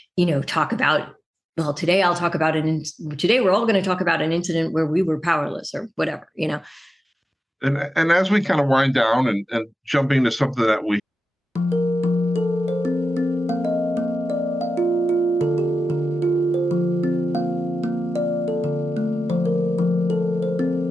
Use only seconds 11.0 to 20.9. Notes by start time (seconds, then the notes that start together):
11.55 F3
11.72 A#4
12.04 F3
12.36 A4
12.68 C5
12.85 C4
13.17 C4
13.49 A#3 F5
13.65 D#5
13.97 A#3
14.30 D5
14.61 F5
14.77 F4
15.09 F4
15.41 D3 A4
15.58 G4
15.90 D3
16.22 F4
16.54 C5
16.71 F3
17.03 C4
17.35 A#3 F5
17.83 A#3
18.16 D5
18.48 A4
18.64 D3
18.97 A3
19.30 F3 C5
19.45 A#4
19.78 F3
20.10 A4
20.42 C5
20.59 C4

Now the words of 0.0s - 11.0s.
you know, talk about. Well, today I'll talk about an. Today we're all going to talk about an incident where we were powerless or whatever, you know. And, and as we kind of wind down and, and jumping to something that we